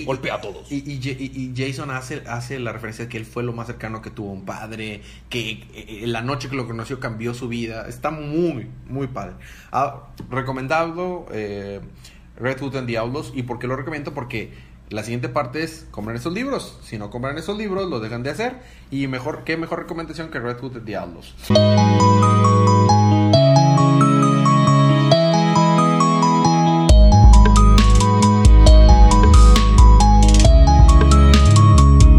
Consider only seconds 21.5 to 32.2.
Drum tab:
HH |--------------------------------|--------------------------------|--------------------------------|x-------x---x---xxxxx---x---x---|
CP |--------------------------------|--------------------------------|--------------------------------|----------------x---------------|
SD |--------------------------------|--------------------------------|--------------------------------|----------r-----o---------------|
BD |--------------------------------|--------------------------------|--------------------------------|o-----o---------------------o---|

HH |x-------x---o---x---x---x---xxxx|x-------x---x---xxxxx---x---x---|
CP |----------------x---------------|----------------x---------------|
SD |----------r-----o---------------|----------r-----o---------------|
BD |o---o-------o-------o-----------|o-----o---------------------o---|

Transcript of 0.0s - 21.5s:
golpea a todos. Y, y- y- y Jason hace, hace la referencia de que él fue lo más cercano que tuvo a un padre, que eh, la noche que lo conoció cambió su vida. Está muy, muy padre. Ah, recomendado eh, Red Hood and the Outlaws. ¿Y por qué lo recomiendo? Porque la siguiente parte es comprar esos libros. Si no compran esos libros, lo dejan de hacer. Y mejor, qué mejor recomendación que Red Hood and the Outlaws.